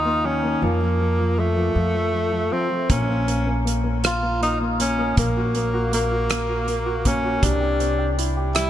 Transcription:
Already playing: D#2 D#3 A#3 D#4
0.05 A#3
0.24 D#3 C#4
0.43 A#3
0.62 F2 F3 A#3
0.81 F3
1.00 F3
1.18 F3
1.38 F3 A3
1.56 F3
1.75 F2 F3
1.94 F3
2.13 F3
2.32 F3
2.51 F3 C4
2.70 F3
2.90 A#1 A#3 C#4, kick, closed hi-hat
3.08 A#3
3.27 A#3, closed hi-hat
3.47 A#3
3.65 A#3, closed hi-hat
3.84 A#3
4.04 F4, cross-stick, closed hi-hat
4.22 A#3
4.41 A#3 D#4, closed hi-hat
4.61 A#3
4.79 A#3 C#4, closed hi-hat
4.99 A#3
5.17 A#1 A#3, kick, closed hi-hat
5.37 F#4
5.55 A#3, closed hi-hat
5.74 F#4
5.92 A#3, closed hi-hat
6.12 F#4
6.30 A#3, cross-stick, closed hi-hat
6.49 F#4
6.67 A#3, closed hi-hat
6.86 F#4
7.05 A#3 C#4, kick, closed hi-hat
7.24 F#4
7.42 C2 C3 D4, kick, closed hi-hat
7.60 G4
7.80 C4, closed hi-hat
7.99 G4
8.18 E4, closed hi-hat
8.37 G4
8.55 G3 E4, cross-stick, closed hi-hat

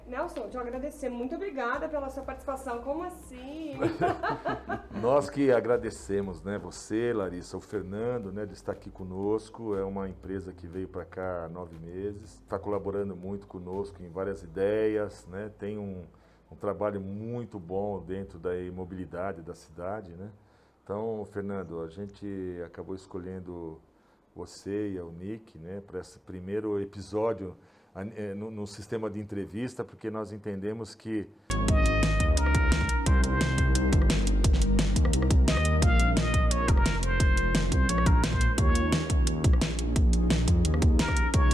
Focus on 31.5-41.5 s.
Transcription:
Already playing: G#1 F3 C#4 D#4 A#4 C#5
31.51 closed hi-hat
31.68 D#5, kick, closed hi-hat
31.86 closed hi-hat
32.03 snare, closed hi-hat
32.20 D#2, kick, closed hi-hat
32.37 C#2 A#4, closed hi-hat
32.46 cross-stick
32.55 kick, closed hi-hat
32.72 snare, closed hi-hat
32.81 kick
32.89 G3 C4, closed hi-hat
33.06 C2 C5, kick, closed hi-hat
33.24 C5, closed hi-hat
33.41 snare, closed hi-hat
33.58 kick, closed hi-hat
33.75 closed hi-hat
33.92 G1, kick, closed hi-hat
34.02 cross-stick
34.10 snare, closed hi-hat
34.27 closed hi-hat
34.44 kick, closed hi-hat
34.53 snare
34.62 closed hi-hat
34.79 snare, closed hi-hat
34.96 D#2, kick, closed hi-hat
35.05 cross-stick
35.13 C2, closed hi-hat
35.22 cross-stick
35.30 kick, closed hi-hat
35.48 D#5, snare, closed hi-hat
35.57 D#2, cross-stick
35.65 closed hi-hat
35.82 A#1 G#3 C#4 F4 F5, kick, closed hi-hat
36.00 closed hi-hat
36.17 D#5, snare, closed hi-hat
36.34 kick, closed hi-hat
36.51 C#5, closed hi-hat
36.68 F1 A#4, kick, closed hi-hat
36.77 cross-stick
36.86 snare, closed hi-hat
37.03 C5, closed hi-hat
37.20 kick, closed hi-hat
37.37 closed hi-hat
37.55 snare, closed hi-hat
37.72 C2 C5, kick, closed hi-hat
37.89 A#1 C#5, closed hi-hat
37.98 cross-stick
38.06 A#4, kick, closed hi-hat
38.24 C5, snare, closed hi-hat
38.32 kick
38.41 closed hi-hat
38.58 D#2 F3 D#4 G#4 C#5, kick, closed hi-hat
38.75 closed hi-hat
38.92 snare, closed hi-hat
39.10 kick, closed hi-hat
39.27 closed hi-hat
39.44 A#1, kick, closed hi-hat
39.53 cross-stick
39.61 snare, closed hi-hat
39.79 closed hi-hat
39.96 kick, closed hi-hat
40.13 closed hi-hat
40.30 snare, closed hi-hat
40.48 F2, kick, closed hi-hat
40.65 D#2, closed hi-hat
40.74 cross-stick
40.82 kick, closed hi-hat
40.99 A#4, snare, closed hi-hat
41.08 kick, cross-stick
41.17 closed hi-hat
41.34 C#2 F3 A#4 C#5, kick, closed hi-hat

